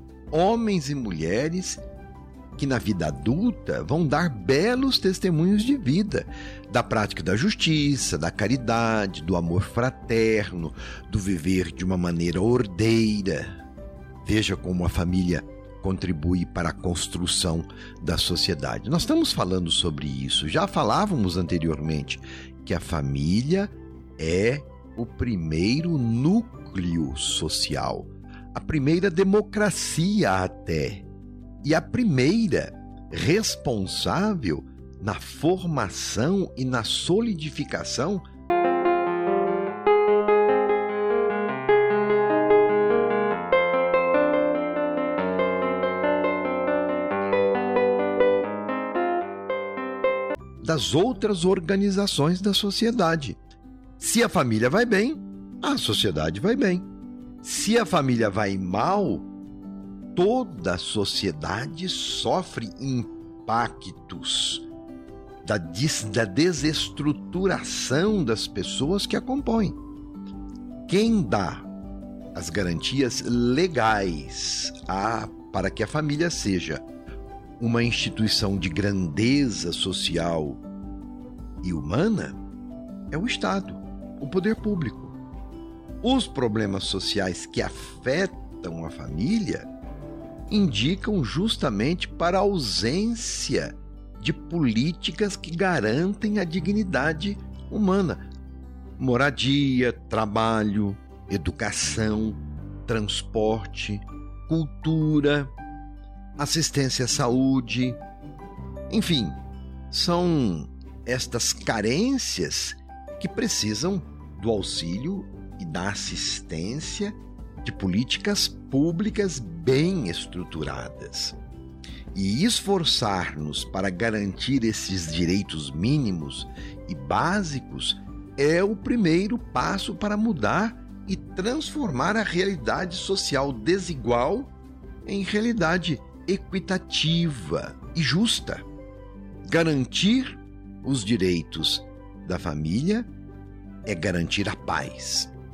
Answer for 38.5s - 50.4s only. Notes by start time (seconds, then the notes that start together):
Already playing: G#2 F3 F4
38.64 C4
38.85 F4
39.07 F3
39.27 G3
39.47 F3
39.67 G#2
39.87 G#4
40.08 G#3
40.28 G#4
40.49 C4
40.69 G#4
40.89 G#3
41.10 A#3
41.30 G#3
41.49 C3
41.69 G#4
41.90 G#3
42.10 G#4
42.30 D#4
42.50 G#4
42.69 G#3
42.90 A#3
43.10 G#3
43.31 F2
43.52 C5
43.73 C4
43.94 C5
44.14 D4
44.33 C5
44.55 C4
44.76 D4
44.97 C4
45.18 F#2
45.39 C5
45.62 C4
45.83 C5
46.04 D4
46.24 C5
46.45 C4
46.67 D4
46.89 C4
47.11 G2
47.33 B4
47.55 B3
47.76 B4
47.99 D4
48.20 B4
48.44 G#2
48.69 C4
48.95 C4 F4
49.21 G2
49.50 C5
49.77 C4
50.04 C5
50.30 D4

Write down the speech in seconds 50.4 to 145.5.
das outras organizações da sociedade. Se a família vai bem, a sociedade vai bem. Se a família vai mal, toda a sociedade sofre impactos da, des da desestruturação das pessoas que a compõem. Quem dá as garantias legais a, para que a família seja uma instituição de grandeza social e humana é o Estado, o poder público. Os problemas sociais que afetam a família indicam justamente para a ausência de políticas que garantem a dignidade humana. Moradia, trabalho, educação, transporte, cultura, assistência à saúde. Enfim, são estas carências que precisam do auxílio da assistência de políticas públicas bem estruturadas. E esforçar-nos para garantir esses direitos mínimos e básicos é o primeiro passo para mudar e transformar a realidade social desigual em realidade equitativa e justa. Garantir os direitos da família é garantir a paz.